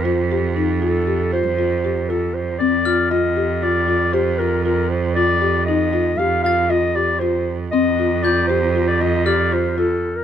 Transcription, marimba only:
X:1
M:5/4
L:1/8
Q:1/4=117
K:Cdor
V:1 name="Marimba"
F G E F G F F G F2 | C F F G F F G F F2 | F G E F G F F G F2 | C F F G F F G F F2 |]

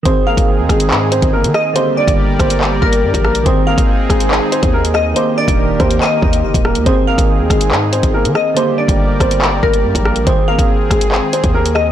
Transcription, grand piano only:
X:1
M:4/4
L:1/8
Q:1/4=141
K:Ablyd
V:1 name="Grand piano"
[Cc] [B,B]2 [A,A]2 [Cc] [B,B] z | [Cc] [Dd]2 [Cc]2 [B,B]2 [B,B] | [Cc] [B,B]2 [A,A]2 [Cc] [B,B] z | [Cc] [Dd]2 [Cc]4 [B,B] |
[Cc] [B,B]2 [A,A]2 [Cc] [B,B] z | [Cc] [Dd]2 [Cc]2 [B,B]2 [B,B] | [Cc] [B,B]2 [A,A]2 [Cc] [B,B] z |]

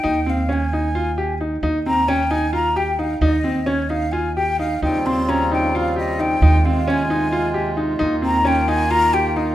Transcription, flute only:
X:1
M:7/8
L:1/8
Q:1/4=132
K:Ebmix
V:1 name="Flute"
g f a4 z | z b g a b g f | e2 d f a g f | g c' b g f e g- |
g f a4 z | z b g a b g f |]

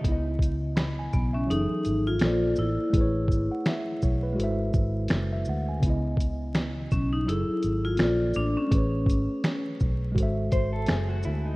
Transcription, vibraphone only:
X:1
M:4/4
L:1/16
Q:"Swing 16ths" 1/4=83
K:C#m
V:1 name="Vibraphone"
z6 B, C D3 ^E3 =E2- | E12- E2 z2 | z6 C D E3 ^E3 =D C- | C4- C z8 z3 |]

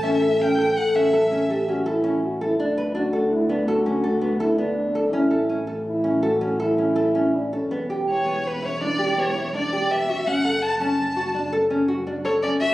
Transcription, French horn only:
X:1
M:7/4
L:1/16
Q:1/4=165
K:Edor
V:1 name="French horn"
A8 A4- A z3 G2 F2 E4 F2 E2 | D4 F4 E2 D2 F8 E2 D6 | E4- E z3 E4 F4 E8 D2 C2 | z24 z4 |
z24 z4 |]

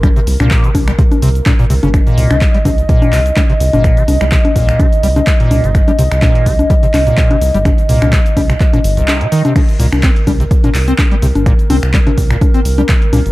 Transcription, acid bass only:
X:1
M:4/4
L:1/16
Q:"Swing 16ths" 1/4=126
K:Cm
V:1 name="Acid bass" clef=bass
G, C, z B,,2 C, z G, C, z C, z B,, B,, C, _D, | z B,,2 C, z G, C, z B,,2 C, z G, C, z B,,- | B,, C, z G, C, z B,,2 C, z G, C, z B,,2 C, | z G, C, z B,,2 C, z G, C, z B,,2 C, z G, |
C, z B,,2 C, z G, C, z B,, z C,,2 C, E, C, | z2 B,, z C z G, C, z B,, z C z G, C, z | B,, z C z G, C, z B,, z C z G, C, z B,, z |]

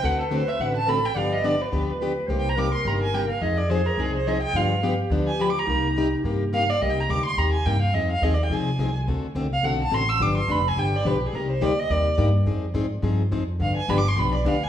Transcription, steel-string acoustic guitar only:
X:1
M:4/4
L:1/8
Q:"Swing" 1/4=212
K:Cm
V:1 name="Steel-string acoustic guitar"
[D,=A,C^F=A] z [D,A,CFA] z [D,A,CFA] z [D,A,CFA] z | [D,F,=B,DG] z [D,F,B,DG] z [D,F,B,DG] z [D,F,B,DG] z | [C,G,B,EG] z [C,G,B,EG] z [C,G,B,EG] z [C,G,B,EG] z | [F,CEA] z [F,CEA] z [F,CEA] z [F,CEA] z |
[D,F,=B,DG] z [D,F,B,DG] z [D,F,B,DG] z [D,F,B,DG] z | [C,G,B,EG] z [C,G,B,EG] z [C,G,B,EG] z [C,G,B,EG] z | [C,G,B,EG] z [C,G,B,EG] z [C,G,B,EG] z [C,G,B,EG] z | [F,CEA] z [F,CEA] z [F,CEA] z [F,CEA] z |
[D,=A,C^F=A] z [D,A,CFA] z [D,A,CFA] z [D,A,CFA] z | [D,F,=B,DG] z [D,F,B,DG] z [D,F,B,DG] z [D,F,B,DG] z | [C,G,B,EG] z [C,G,B,EG] z [C,G,B,EG] z [C,G,B,EG] z | [F,CEA] z [F,CEA] z [F,CEA] z [F,CEA] z |
[D,F,=B,DG] z [D,F,B,DG] z [D,F,B,DG] z [D,F,B,DG] z |]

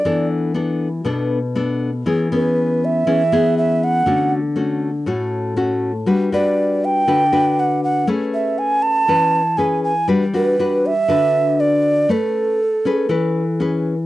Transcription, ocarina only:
X:1
M:4/4
L:1/8
Q:1/4=120
K:A
V:1 name="Ocarina"
d z6 z | z B2 e3 e f- | f z6 z | z d2 =g3 f f |
z e g a3 g g | z B2 e3 d2 | A6 z2 |]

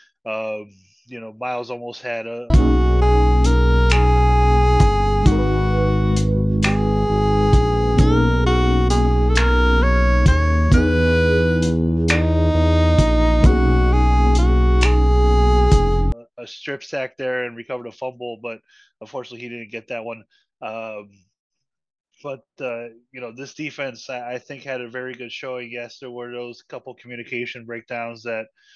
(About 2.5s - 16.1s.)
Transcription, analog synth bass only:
X:1
M:6/8
L:1/8
Q:3/8=44
K:B
V:1 name="Analog synth bass" clef=bass
B,,,4- B,,, =G,,, | G,,,4 G,,, A,,, | B,,,4- B,,, D,, | E,,4 E,, A,,, |
B,,,4- B,,, ^E,,, |]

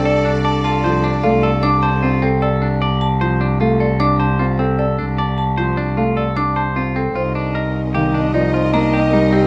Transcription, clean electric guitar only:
X:1
M:6/4
L:1/8
Q:1/4=152
K:Dphr
V:1 name="Clean electric guitar"
A D d F c D F A D c F C | A D d z c D F A D c F C | A D d z c D F A D c F C | F D B z G D E F D G E C |]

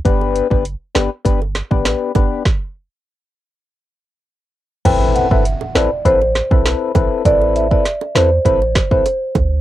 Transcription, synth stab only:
X:1
M:4/4
L:1/16
Q:1/4=100
K:Ador
V:1 name="Synth stab"
[B,DGB]3 [B,DGB] z2 [B,DGB] z [B,DGB] z2 [B,DGB]3 [B,DGB]2 | z16 | [CEAB]3 [CEAB] z2 [CEAB] z [CEAB] z2 [CEAB]3 [CEAB]2 | [CEAB]3 [CEAB] z2 [CEAB] z [CEAB] z2 [CEAB] z4 |]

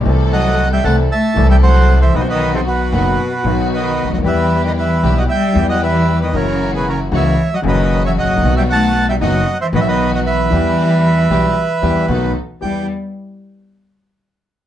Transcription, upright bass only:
X:1
M:4/4
L:1/16
Q:1/4=115
K:Em
V:1 name="Upright bass" clef=bass
C,,4- C,,3/2 z/2 C,,3/2 z2 z/2 C,,4- C,,3/2 z/2 | B,,,4- B,,,3/2 z/2 F,,,3/2 z2 z/2 B,,,4- B,,,/2 ^C,,/2 D,,/2 ^D,,/2 | E,,4- E,,3/2 z/2 B,,,3/2 z2 z/2 E,,4- E,,3/2 z/2 | F,,,4- F,,,3/2 z/2 ^C,,3/2 z2 z/2 F,,,4- F,,,/2 ^G,,,/2 A,,,/2 ^A,,,/2 |
B,,,4- B,,,3/2 z/2 F,,,3/2 z2 z/2 B,,,4- B,,,3/2 z/2 | E,,4- E,,3/2 z/2 B,,,3/2 z2 z/2 E,,3/2 z/2 B,,,3/2 z2 z/2 | E,,2 z12 z2 |]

